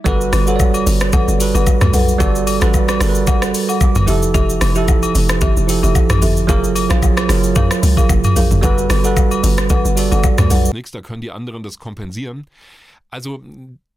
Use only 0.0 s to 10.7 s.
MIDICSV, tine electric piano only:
0, 0, Header, 1, 2, 480
1, 0, Start_track
1, 0, Key_signature, 1, "major"
1, 0, Tempo, 535714
1, 53, Time_signature, 4, 2, 24, 8
1, 9603, End_track
2, 0, Start_track
2, 0, Title_t, "Tine electric piano"
2, 0, Program_c, 0, 4
2, 39, Note_on_c, 0, 55, 111
2, 49, Note_on_c, 0, 66, 105
2, 59, Note_on_c, 0, 69, 101
2, 70, Note_on_c, 0, 71, 127
2, 199, Control_c, 0, 64, 127
2, 339, Note_off_c, 0, 55, 0
2, 344, Note_off_c, 0, 66, 0
2, 349, Note_off_c, 0, 69, 0
2, 354, Note_off_c, 0, 71, 0
2, 411, Note_on_c, 0, 55, 90
2, 421, Note_on_c, 0, 66, 79
2, 432, Note_on_c, 0, 69, 82
2, 442, Note_on_c, 0, 73, 79
2, 485, Note_off_c, 0, 73, 0
2, 499, Note_on_c, 0, 74, 100
2, 1085, Note_off_c, 0, 55, 0
2, 1090, Note_off_c, 0, 66, 0
2, 1095, Note_off_c, 0, 69, 0
2, 1129, Note_off_c, 0, 74, 0
2, 1239, Note_on_c, 0, 55, 85
2, 1250, Note_on_c, 0, 66, 79
2, 1260, Note_on_c, 0, 69, 82
2, 1270, Note_on_c, 0, 71, 96
2, 1832, Note_off_c, 0, 55, 0
2, 1837, Note_off_c, 0, 66, 0
2, 1842, Note_off_c, 0, 69, 0
2, 1847, Note_off_c, 0, 71, 0
2, 1958, Note_on_c, 0, 55, 118
2, 1968, Note_on_c, 0, 66, 107
2, 1979, Note_on_c, 0, 69, 108
2, 1988, Note_on_c, 0, 74, 123
2, 2258, Note_off_c, 0, 55, 0
2, 2263, Note_off_c, 0, 66, 0
2, 2269, Note_off_c, 0, 69, 0
2, 2274, Note_off_c, 0, 74, 0
2, 2331, Note_on_c, 0, 55, 90
2, 2342, Note_on_c, 0, 66, 79
2, 2351, Note_on_c, 0, 69, 80
2, 2362, Note_on_c, 0, 71, 97
2, 2621, Note_off_c, 0, 55, 0
2, 2627, Note_off_c, 0, 66, 0
2, 2631, Note_off_c, 0, 69, 0
2, 2637, Note_off_c, 0, 71, 0
2, 2679, Note_on_c, 0, 55, 89
2, 2689, Note_on_c, 0, 66, 77
2, 2699, Note_on_c, 0, 69, 81
2, 2710, Note_on_c, 0, 70, 75
2, 2765, Note_off_c, 0, 70, 0
2, 2768, Note_on_c, 0, 71, 93
2, 3412, Note_on_c, 0, 86, 77
2, 3459, Note_off_c, 0, 55, 0
2, 3464, Note_off_c, 0, 66, 0
2, 3469, Note_off_c, 0, 69, 0
2, 3503, Note_off_c, 0, 71, 0
2, 3638, Note_on_c, 0, 53, 98
2, 3648, Note_on_c, 0, 64, 88
2, 3659, Note_on_c, 0, 67, 91
2, 3665, Control_c, 0, 64, 0
2, 3669, Note_on_c, 0, 69, 113
2, 3830, Control_c, 0, 64, 127
2, 3859, Note_off_c, 0, 86, 0
2, 4125, Note_off_c, 0, 53, 0
2, 4130, Note_off_c, 0, 64, 0
2, 4136, Note_off_c, 0, 67, 0
2, 4141, Note_off_c, 0, 69, 0
2, 4250, Note_on_c, 0, 53, 88
2, 4261, Note_on_c, 0, 64, 84
2, 4271, Note_on_c, 0, 67, 84
2, 4282, Note_on_c, 0, 69, 98
2, 4925, Note_off_c, 0, 53, 0
2, 4930, Note_off_c, 0, 64, 0
2, 4935, Note_off_c, 0, 67, 0
2, 4941, Note_off_c, 0, 69, 0
2, 5079, Note_on_c, 0, 53, 89
2, 5089, Note_on_c, 0, 64, 81
2, 5099, Note_on_c, 0, 67, 80
2, 5109, Note_on_c, 0, 69, 97
2, 5671, Note_off_c, 0, 53, 0
2, 5677, Note_off_c, 0, 64, 0
2, 5681, Note_off_c, 0, 67, 0
2, 5686, Note_off_c, 0, 69, 0
2, 5798, Note_on_c, 0, 54, 114
2, 5808, Note_on_c, 0, 65, 101
2, 5819, Note_on_c, 0, 68, 107
2, 5826, Control_c, 0, 64, 0
2, 5829, Note_on_c, 0, 70, 127
2, 5965, Control_c, 0, 64, 127
2, 6098, Note_off_c, 0, 54, 0
2, 6103, Note_off_c, 0, 65, 0
2, 6109, Note_off_c, 0, 68, 0
2, 6114, Note_off_c, 0, 70, 0
2, 6170, Note_on_c, 0, 54, 88
2, 6180, Note_on_c, 0, 65, 81
2, 6190, Note_on_c, 0, 68, 81
2, 6201, Note_on_c, 0, 73, 97
2, 6461, Note_off_c, 0, 54, 0
2, 6466, Note_off_c, 0, 65, 0
2, 6471, Note_off_c, 0, 68, 0
2, 6476, Note_off_c, 0, 73, 0
2, 6519, Note_on_c, 0, 54, 88
2, 6529, Note_on_c, 0, 65, 80
2, 6539, Note_on_c, 0, 68, 78
2, 6550, Note_on_c, 0, 70, 97
2, 7299, Note_off_c, 0, 54, 0
2, 7304, Note_off_c, 0, 65, 0
2, 7309, Note_off_c, 0, 68, 0
2, 7314, Note_off_c, 0, 70, 0
2, 7717, Note_on_c, 0, 55, 112
2, 7727, Note_on_c, 0, 66, 99
2, 7737, Note_on_c, 0, 69, 107
2, 7745, Control_c, 0, 64, 0
2, 7748, Note_on_c, 0, 71, 124
2, 7892, Control_c, 0, 64, 127
2, 8018, Note_off_c, 0, 55, 0
2, 8023, Note_off_c, 0, 66, 0
2, 8028, Note_off_c, 0, 69, 0
2, 8033, Note_off_c, 0, 71, 0
2, 8091, Note_on_c, 0, 55, 90
2, 8100, Note_on_c, 0, 66, 81
2, 8111, Note_on_c, 0, 69, 78
2, 8122, Note_on_c, 0, 71, 97
2, 8765, Note_off_c, 0, 55, 0
2, 8770, Note_off_c, 0, 66, 0
2, 8775, Note_off_c, 0, 69, 0
2, 8780, Note_off_c, 0, 71, 0
2, 8919, Note_on_c, 0, 55, 89
2, 8929, Note_on_c, 0, 66, 79
2, 8939, Note_on_c, 0, 69, 80
2, 8950, Note_on_c, 0, 74, 99
2, 9512, Note_off_c, 0, 55, 0
2, 9517, Note_off_c, 0, 66, 0
2, 9522, Note_off_c, 0, 69, 0
2, 9527, Note_off_c, 0, 74, 0
2, 9603, End_track
0, 0, End_of_file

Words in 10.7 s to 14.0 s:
nichts, da können die anderen das kompensieren. Also